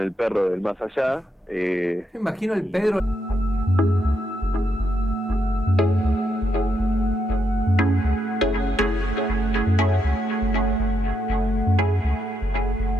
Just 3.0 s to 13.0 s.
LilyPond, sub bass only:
\new Staff \with { instrumentName = "Sub bass" } { \clef bass \time 4/4 \key fis \minor \tempo 4 = 120 fis,,16 r16 fis,,8. fis,8. cis,16 r8 fis,,8. fis,,8~ | fis,,16 r16 fis,,8. fis,8. cis,16 r8 fis,,8. fis,,8~ | fis,,16 r16 fis,,8. fis,8. cis,16 r8 fis,,8. fis,,8~ | fis,,16 r16 fis,,8. fis,8. cis,16 r8 fis,,8. fis,,8~ |
fis,,16 r16 fis,,8. fis,8. cis,16 r8 fis,,8. fis,,8 | }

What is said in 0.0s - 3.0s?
el perro del más allá. eh, Me imagino el Pedro